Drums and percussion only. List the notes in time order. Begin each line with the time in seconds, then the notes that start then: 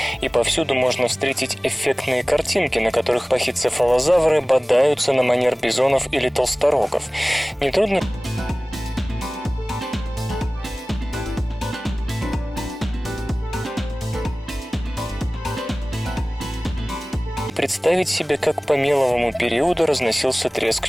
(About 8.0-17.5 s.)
8.01 kick, snare, closed hi-hat, tambourine
8.14 closed hi-hat
8.24 open hi-hat, tambourine
8.38 closed hi-hat, tambourine, high conga, low conga
8.49 kick, closed hi-hat, tambourine, high woodblock
8.73 open hi-hat, tambourine, low conga
8.86 closed hi-hat, tambourine
8.97 kick, snare, closed hi-hat, tambourine
9.09 closed hi-hat, high conga
9.21 open hi-hat, tambourine, low conga
9.34 closed hi-hat, tambourine
9.45 kick, closed hi-hat, tambourine
9.69 open hi-hat, tambourine, high conga, high woodblock
9.81 closed hi-hat, tambourine
9.93 kick, snare, closed hi-hat
10.06 closed hi-hat
10.17 open hi-hat, tambourine
10.30 closed hi-hat, tambourine, high conga, low conga
10.41 kick, closed hi-hat, tambourine, high woodblock
10.64 open hi-hat, tambourine
10.78 closed hi-hat, tambourine
10.89 kick, snare, closed hi-hat, tambourine
11.02 closed hi-hat, high conga
11.13 open hi-hat, tambourine
11.26 closed hi-hat, tambourine
11.37 kick, closed hi-hat, tambourine
11.50 snare
11.61 open hi-hat, tambourine, high conga, high woodblock
11.74 closed hi-hat, tambourine
11.85 kick, snare, closed hi-hat, tambourine
11.98 closed hi-hat
12.09 open hi-hat, tambourine
12.21 closed hi-hat, tambourine, high conga, low conga
12.32 kick, closed hi-hat, tambourine, high woodblock
12.57 open hi-hat, tambourine, low conga, high woodblock
12.69 closed hi-hat, tambourine
12.81 kick, snare, closed hi-hat
12.94 closed hi-hat, high conga
13.05 open hi-hat, tambourine, low conga
13.18 closed hi-hat, tambourine
13.29 kick, closed hi-hat, tambourine
13.53 open hi-hat, tambourine, high conga, high woodblock
13.65 closed hi-hat, tambourine
13.77 kick, snare, closed hi-hat, tambourine
13.90 closed hi-hat
14.01 open hi-hat, tambourine
14.13 closed hi-hat, tambourine, high conga, low conga
14.25 kick, closed hi-hat, tambourine, high woodblock
14.49 open hi-hat, tambourine
14.62 closed hi-hat, tambourine
14.73 kick, snare, closed hi-hat, tambourine
14.86 closed hi-hat, high conga
14.97 open hi-hat, tambourine
15.09 closed hi-hat, tambourine
15.21 kick, closed hi-hat, tambourine
15.34 snare
15.45 open hi-hat, tambourine, high conga, high woodblock
15.58 closed hi-hat, tambourine
15.69 kick, snare, closed hi-hat, tambourine
15.82 closed hi-hat
15.93 open hi-hat, tambourine
16.06 closed hi-hat, tambourine, high conga, low conga
16.17 kick, closed hi-hat, tambourine, high woodblock
16.41 open hi-hat, tambourine, low conga
16.54 closed hi-hat, tambourine
16.65 kick, snare, closed hi-hat, tambourine
16.78 closed hi-hat, high conga
16.89 open hi-hat, tambourine, low conga
17.01 closed hi-hat, tambourine
17.13 kick, closed hi-hat, tambourine
17.37 open hi-hat, tambourine, high conga, high woodblock